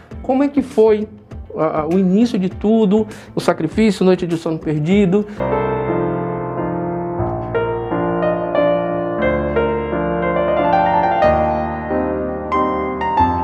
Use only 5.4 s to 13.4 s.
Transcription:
grand piano
Already playing: C2 C5
5.52 A4
5.88 F3 D#4 F4
6.57 F3 D#4 F4
7.19 A#1
7.55 A#4
7.91 F3 D4 F4
8.22 D#5
8.55 F3 D4 F4 D5
9.18 D2 C5
9.56 A#4
9.92 F3 D4 F4
10.22 C5
10.36 D5
10.48 D#5
10.57 F3 D4 F4 F5
10.64 A5
10.73 G5
10.79 A5
10.86 A#5
10.94 A5
11.03 G5
11.11 F5
11.22 D#2 D#5
11.90 G3 C4 D#4
12.52 G3 C4 D#4 C6
13.01 A#5
13.17 F2 A5

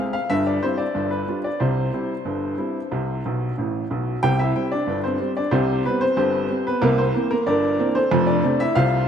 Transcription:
upright piano
Already playing: G#3 C4 G#4
0.13 F5
0.30 G1 G2 E5
0.47 D5
0.63 G3 C4 E4 C5
0.78 D5
0.95 G1 G2
1.11 B4
1.28 G3 D4 F4
1.44 D5
1.60 C2 C3 C5
1.93 G3 C4 E4
2.25 G1 G2
2.58 G3 C4 E4
2.92 C2 C3
3.25 B1 B2
3.58 A1 A2
3.90 B1 B2
4.23 C2 C3 G4 G5
4.39 E4 E5
4.55 G3 C4
4.72 D4 D5
4.87 G1 G2
5.04 C4 C5
5.20 G3 C4
5.37 D4 D5
5.51 C2 C3 C4 G4 C5
5.86 G3 B3 C4 B4
6.01 C4 C5
6.17 G1 G2 C4 G4 C5
6.50 G3 C4
6.67 B3 B4
6.81 C2 C3 A#3 A#4
6.98 C4 C5
7.15 E3 A#3 C4
7.31 A#3 A#4
7.47 G1 G2 D4 A#4 D5
7.79 E3 A#3 C4
7.95 C4 A4 C5
8.11 F1 F2
8.27 D4 D5
8.43 C3 A3 C4
8.60 E4 E5
8.75 C2 C3 F4 C5 F5

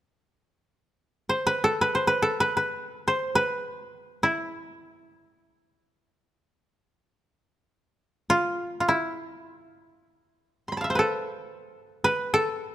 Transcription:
koto
Already playing: A4
1.29 C5
1.47 B4
1.64 A4
1.81 B4
1.95 C5
2.07 B4
2.22 A4
2.40 B4
2.57 B4
3.08 C5
3.35 B4
4.23 E4
8.30 F4
8.80 F4
8.88 E4
10.68 B5 C6
10.77 F5 A5
10.84 E5
10.90 C5
10.95 A4 B4
12.04 B4
12.34 A4

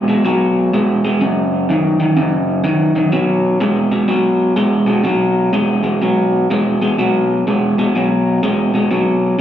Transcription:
clean electric guitar
0.08 B2 G#3
0.25 B2 F#3
0.73 B2 G#3
1.04 B2 G#3
1.21 F#2 C#3
1.69 F#2 D#3
2.00 F#2 D#3
2.17 F#2 C#3
2.64 F#2 D#3
2.95 F#2 D#3
3.12 B2 F#3
3.60 B2 G#3
3.92 B2 G#3
4.08 B2 F#3
4.56 B2 G#3
4.86 B2 G#3
5.04 B2 F#3
5.53 B2 G#3
5.83 B2 G#3
6.02 B2 F#3
6.50 B2 G#3
6.82 B2 G#3
6.98 B2 F#3
7.47 B2 G#3
7.78 B2 G#3
7.95 B2 F#3
8.43 B2 G#3
8.74 B2 G#3
8.91 B2 F#3

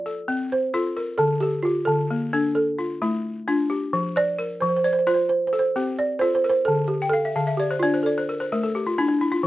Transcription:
balafon
Already playing: C5 D5
0.06 A4
0.28 C4
0.52 C5
0.74 F4 A4
0.97 A#4
1.18 D3 A4
1.40 G4 A4
1.63 F4 G4
1.85 D3 A4
2.11 A#3
2.33 D4 A4
2.55 A4
2.79 F4
3.02 A3 E4
3.48 D4 F4
3.70 G4
3.93 F3
4.16 C5 D5
4.39 A#4
4.61 F3 C5
4.69 C5
4.77 C5
4.84 C5 D5
4.93 C5
4.99 C5
5.07 F4 C5
5.14 C5
5.29 C5
5.47 C5
5.53 A4
5.59 C5
5.76 C4 G4
5.99 D5
6.19 F4 A4 C5
6.35 C5
6.44 A#4
6.50 C5
6.65 D3 A4
6.88 G4
7.02 G5
7.09 A4 F5
7.25 E5
7.36 D3 F5
7.47 E5
7.57 G4 D5
7.71 C5
7.79 D4 F4 D5
7.94 C5
8.03 A4 D5
8.18 C5
8.29 A#4
8.40 C5
8.52 A3 A#4
8.63 A4
8.75 G4
8.87 F4
8.98 D4 E4
9.09 D4
9.21 E4
9.32 F4

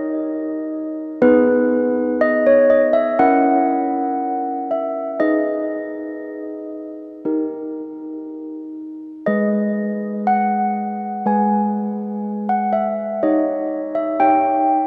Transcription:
handbells
Already playing: D#4 G4 A#4 D#5
1.22 B3 D#4 G#4 B4
2.21 D#5
2.47 C#5
2.70 D#5
2.93 E5
3.19 C#4 E4 A#4 F#5
4.71 E5
5.19 D#4 G#4 B4 D#5
7.25 D#4 G4 A#4
9.26 G#3 G#4 B4 D#5
10.27 F#5
11.26 G#3 G#4 B4 G#5
12.49 F#5
12.73 E5
13.23 D#4 G4 C#5 D#5
13.95 E5
14.20 D#4 G4 C#5 G5

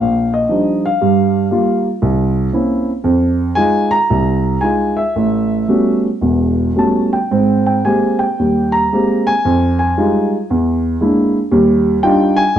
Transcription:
grand piano
Already playing: A#1 F5
0.34 D#5
0.49 F3 G3 D4 D#4
0.86 F5
1.01 G2 G3
1.51 G3 A#3 F4
2.02 C2
2.53 A#3 C4 C#4 E4
3.04 F2
3.55 G#3 D#4 F4 G#5
3.91 A#5
4.10 C2
4.61 G#3 D#4 F4 G#5
4.97 E5
5.16 A1
5.68 G3 A3 B3 C#4 F#4
6.21 E1 E2
6.75 G3 A3 B3 C#4 F#4 A5
7.13 G5
7.31 G#2 C4
7.67 G5
7.85 G#3 A#3 C4 G4 G#5
8.19 G5
8.39 D#2 G3
8.72 A#5
8.92 G#3 A#3 C4 G4
9.27 G#5
9.45 F2
9.79 G#5
9.97 G3 G#3 D#4 F4
10.50 E2
11.01 G#3 A#3 D4 E4
11.51 D#2 G3
12.03 G3 D4 D#4 F4 G5
12.36 G#5

